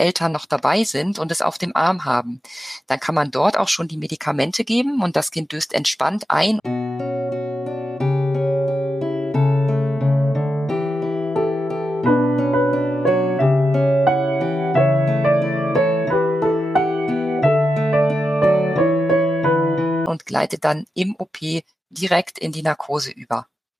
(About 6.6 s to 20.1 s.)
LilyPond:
<<
  \new Staff \with { instrumentName = "Upright piano" } { \time 4/4 \key b \minor \tempo 4 = 89 << { r1 | r2. a'4 | b'8. b'8. cis''8 e''4 fis''4 | e''8. d''8. cis''8 b'8 a'8 fis''4 |
e''8. d''8. d''8 cis''8 cis''8 b'4 | } \\ { r1 | r1 | d'2 g'2 | cis''2 g'2 |
a'2 e'2 | } >> }
  \new Staff \with { instrumentName = "Steel-string acoustic guitar" } { \time 4/4 \key b \minor << { fis'8 cis'8 fis'8 d'8 g'8 cis'8 g'8 e'8 | a'8 a4. g'8 e'8 g'8 g'8 | r8 cis'8 d'8 fis'8 r8 cis'8 e'8 g'8 | r8 a8 e'8 a'8 r8 e'8 g'8 g'8 |
r8 a8 d'8 fis'8 r8 e'4. | } \\ { b,2 cis2 | cis4 cis8 d8 e2 | b,4. fis8 cis4. e8 | cis4. e8 e4. b8 |
d4. fis8 e4 d8 e8 | } >> }
>>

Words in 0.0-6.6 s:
Eltern noch dabei sind und es auf dem Arm haben. Dann kann man dort auch schon die Medikamente geben und das Kind döst entspannt ein